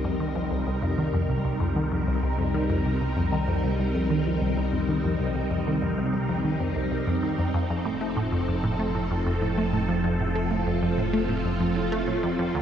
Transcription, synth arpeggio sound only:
0.04 0.14 F2 medium
0.20 0.30 D#3 medium
0.36 0.45 F2 medium
0.51 0.61 C2 medium
0.67 0.76 C2 medium
0.82 0.92 F2 medium
0.98 1.08 D#3 medium
1.14 1.23 F2 medium
1.29 1.39 C2 medium
1.45 1.54 C2 medium
1.60 1.70 F2 medium
1.76 1.86 D#3 medium
1.92 2.01 F2 medium
2.07 2.17 C2 medium
2.23 2.33 C2 medium
2.39 2.48 F2 medium
2.54 2.64 D#3 medium
2.70 2.79 F2 medium
2.86 2.95 C2 medium
3.01 3.11 C2 medium
3.17 3.26 F2 medium
3.32 3.42 D#3 medium
3.48 3.58 F2 medium
3.64 3.73 C2 medium
3.79 3.89 C2 medium
3.95 4.04 F2 medium
4.10 4.20 D#3 medium
4.26 4.36 F2 medium
4.42 4.51 C2 medium
4.57 4.67 C2 medium
4.73 4.82 F2 medium
4.89 4.98 D#3 medium
5.04 5.14 F2 medium
5.20 5.29 C2 medium
5.36 5.45 C2 medium
5.51 5.61 F2 medium
5.67 5.76 D#3 medium
5.82 5.92 F2 medium
5.98 6.08 C2 medium
6.14 6.23 C2 medium
6.29 6.39 F2 medium
6.45 6.54 D#3 medium
6.60 6.70 F2 medium
6.76 6.86 C2 medium
6.91 7.01 C2 medium
7.07 7.17 F2 medium
7.23 7.32 D#3 medium
7.39 7.48 F2 medium
7.54 7.64 F2 medium
7.70 7.79 F2 medium
7.85 7.95 A2 medium
8.01 8.11 A3 medium
8.17 8.26 A2 medium
8.32 8.42 F2 medium
8.48 8.58 F2 medium
8.64 8.73 A2 medium
8.79 8.89 A3 medium
8.95 9.04 A2 medium
9.11 9.20 F2 medium
9.26 9.36 F2 medium
9.42 9.51 A2 medium
9.57 9.67 A3 medium
9.73 9.83 A2 medium
9.89 9.98 F2 medium
10.04 10.14 F2 medium
10.20 10.29 A2 medium
10.35 10.45 A3 medium
10.51 10.61 A2 medium
10.67 10.76 F2 medium
10.82 10.92 F2 medium
10.98 11.08 A2 medium
11.13 11.23 A3 medium
11.29 11.39 A2 medium
11.45 11.54 F2 medium
11.60 11.70 F2 medium
11.76 11.86 A2 medium
11.92 12.01 A3 medium
12.07 12.17 A2 medium
12.23 12.33 F2 medium
12.39 12.48 F2 medium
12.55 12.61 D2 medium

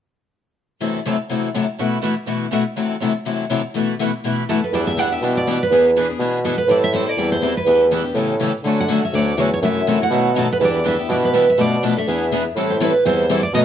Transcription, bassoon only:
4.73 5.12 E2 medium
5.22 5.61 B2 medium
5.70 6.10 E2 medium
6.19 6.59 B2 medium
6.68 7.07 A2 medium
7.17 7.57 E2 medium
7.66 8.05 E2 medium
8.15 8.54 A2 medium
8.64 9.03 D3 medium
9.13 9.34 D2 medium
9.38 9.59 E2 medium
9.62 10.01 F#2 medium
10.10 10.50 B2 medium
10.59 10.99 E2 medium
11.09 11.48 B2 medium
11.58 11.98 B2 medium
12.07 12.47 E2 medium
12.56 12.95 A2 medium
13.05 13.44 E2 medium
13.53 13.64 B2 medium

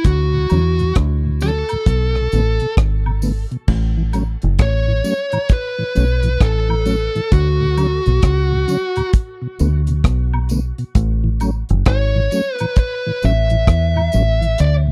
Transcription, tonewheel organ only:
0.34 0.39 D2 medium
0.34 0.39 A2 medium
0.51 0.60 D3 medium
0.51 0.60 F#3 medium
0.51 0.60 C#4 medium
0.80 0.85 D2 medium
0.80 0.85 A2 medium
1.25 1.30 D2 medium
1.25 1.30 A2 medium
1.42 1.51 D3 medium
1.42 1.51 F#3 medium
1.42 1.51 C#4 medium
1.72 1.76 D2 medium
1.72 1.76 A2 medium
2.16 2.21 B2 medium
2.33 2.42 D3 medium
2.33 2.42 A3 medium
2.33 2.42 B3 medium
2.62 2.67 B2 medium
3.06 3.12 B2 medium
3.22 3.32 D3 medium
3.22 3.32 A3 medium
3.22 3.32 B3 medium
3.51 3.57 B2 medium
3.97 4.03 A2 medium
3.97 4.03 E3 medium
4.14 4.23 F#3 medium
4.14 4.24 A3 medium
4.14 4.24 C#4 medium
4.43 4.48 A2 medium
4.43 4.48 E3 medium
4.88 4.93 A2 medium
4.88 4.93 E3 medium
5.04 5.14 F#3 medium
5.04 5.14 A3 medium
5.04 5.14 C#4 medium
5.33 5.38 A2 medium
5.33 5.39 E3 medium
5.79 5.84 A2 medium
5.79 5.84 E3 medium
5.95 6.05 F#3 medium
5.95 6.05 A3 medium
5.95 6.05 C#4 medium
6.23 6.29 A2 medium
6.23 6.29 E3 medium
6.69 6.75 A2 medium
6.69 6.75 E3 medium
6.86 6.95 F#3 medium
6.86 6.96 A3 medium
6.86 6.96 C#4 medium
7.15 7.21 A2 medium
7.15 7.21 E3 medium
7.60 7.66 D2 medium
7.60 7.66 A2 medium
7.77 7.87 D3 medium
7.77 7.87 F#3 medium
7.77 7.87 C#4 medium
8.06 8.11 D2 medium
8.06 8.12 A2 medium
8.52 8.57 D2 medium
8.52 8.57 A2 medium
8.68 8.77 D3 medium
8.68 8.77 F#3 medium
8.68 8.77 C#4 medium
8.97 9.02 D2 medium
8.97 9.02 A2 medium
9.42 9.47 B2 medium
9.60 9.69 D3 medium
9.60 9.69 A3 medium
9.60 9.69 B3 medium
9.89 9.94 B2 medium
10.34 10.39 B2 medium
10.51 10.60 D3 medium
10.51 10.60 A3 medium
10.51 10.60 B3 medium
10.79 10.84 B2 medium
11.24 11.29 A2 medium
11.24 11.29 E3 medium
11.41 11.50 F#3 medium
11.41 11.50 A3 medium
11.41 11.51 C#4 medium
11.70 11.75 A2 medium
11.70 11.75 E3 medium
12.15 12.21 A2 medium
12.15 12.21 E3 medium
12.32 12.41 F#3 medium
12.32 12.41 A3 medium
12.32 12.41 C#4 medium
12.61 12.66 A2 medium
12.61 12.66 E3 medium
13.07 13.12 A2 medium
13.07 13.12 E3 medium
13.23 13.32 F#3 medium
13.23 13.32 A3 medium
13.23 13.32 C#4 medium
13.51 13.57 A2 medium
13.51 13.56 E3 medium
13.96 14.02 A2 medium
13.96 14.02 E3 medium
14.14 14.23 F#3 medium
14.14 14.23 A3 medium
14.14 14.23 C#4 medium
14.41 14.47 A2 medium
14.41 14.47 E3 medium
14.87 14.91 D2 medium
14.87 14.91 A2 medium

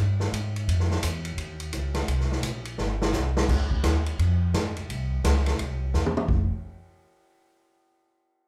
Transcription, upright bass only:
0.00 0.32 G2 loud
0.33 0.67 G#2 medium
0.68 1.02 F2 loud
1.03 1.37 E2 loud
1.37 1.72 D#2 medium
1.72 2.07 C#2 loud
2.08 2.42 C2 loud
2.43 2.77 A#1 loud
2.79 3.13 G1 loud
3.14 3.48 C2 medium
3.49 3.83 C#2 medium
3.84 4.18 D#2 medium
4.19 4.53 F2 loud
4.54 4.68 G2 medium
4.66 4.78 F2 medium
4.78 4.88 C#2 medium
4.89 5.23 C2 loud
5.24 5.58 C#2 medium
5.59 5.93 C2 loud
5.94 6.28 E2 medium
6.28 6.49 F1 loud

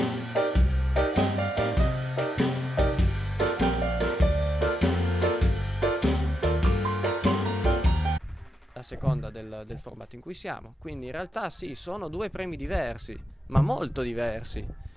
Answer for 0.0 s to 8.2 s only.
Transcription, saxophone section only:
4.60 4.72 A#3 medium
4.60 4.73 F4 medium
4.60 4.73 A4 medium
4.80 5.58 A#3 medium
4.80 5.58 F4 medium
4.80 5.58 A4 medium
6.63 7.08 A#3 medium
6.63 7.08 F4 medium
6.63 7.08 A4 medium
7.23 7.84 A#3 medium
7.23 7.84 F4 medium
7.23 7.85 A4 medium

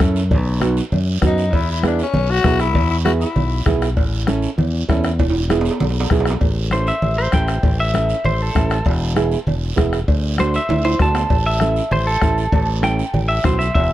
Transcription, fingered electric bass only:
0.00 0.32 F#2 loud
0.31 0.80 B1 loud
0.92 1.17 F#2 medium
1.22 1.53 F#2 medium
1.53 2.02 E2 loud
2.15 2.39 B1 medium
2.44 2.75 B1 loud
2.75 3.24 E2 loud
3.36 3.60 B1 medium
3.66 3.97 B1 medium
3.97 4.46 A1 loud
4.58 4.82 E2 medium
4.89 5.21 E2 loud
5.19 5.68 E1 loud
5.81 6.05 B1 medium
6.11 6.35 B1 loud
6.41 6.90 A1 loud
7.02 7.27 A1 medium
7.33 7.58 A1 medium
7.63 8.12 A1 loud
8.24 8.49 A1 medium
8.55 8.80 A1 medium
8.86 9.35 E1 loud
9.47 9.71 E1 medium
9.78 10.02 E1 medium
10.08 10.57 D2 loud
10.69 10.94 D2 medium
10.99 11.24 D2 medium
11.30 11.79 A1 loud
11.91 12.16 A1 medium
12.22 12.47 A1 medium
12.52 13.01 A1 loud
13.14 13.38 A1 medium
13.44 13.69 B1 medium
13.75 13.93 E1 loud

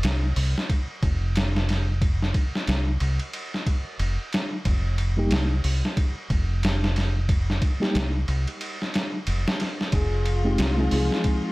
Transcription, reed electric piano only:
5.17 5.45 G3 medium
5.17 5.46 A#3 medium
5.17 5.46 D#4 medium
5.17 5.47 G4 medium
7.80 8.09 G3 medium
7.80 8.09 A#3 medium
7.80 8.10 D#4 medium
7.80 8.10 G4 medium
10.44 10.73 G#3 medium
10.44 10.73 C4 medium
10.44 10.74 D#4 medium
10.44 10.74 G4 medium
10.76 11.51 G#3 medium
10.76 11.51 C4 medium
10.76 11.51 D#4 medium
10.76 11.51 G#4 medium

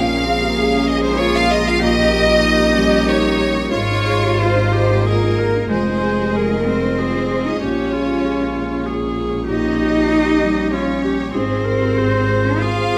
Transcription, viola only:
0.00 1.78 G#4 medium
1.81 3.69 G4 medium
3.73 4.29 F4 medium
4.40 4.74 F4 medium
4.72 5.08 G4 medium
5.06 5.40 G#4 medium
5.38 5.70 A#4 medium
5.70 6.37 C5 medium
6.36 7.00 A#4 medium
6.99 7.61 G#4 medium
7.62 7.93 G4 medium
7.92 8.88 F4 medium
8.86 9.48 G#4 medium
9.48 10.75 G4 medium
10.73 11.04 F4 medium
11.05 11.34 G4 medium
11.35 11.66 G#4 medium
11.64 11.99 A#4 medium
11.97 12.63 C5 medium
12.62 12.98 G#4 medium

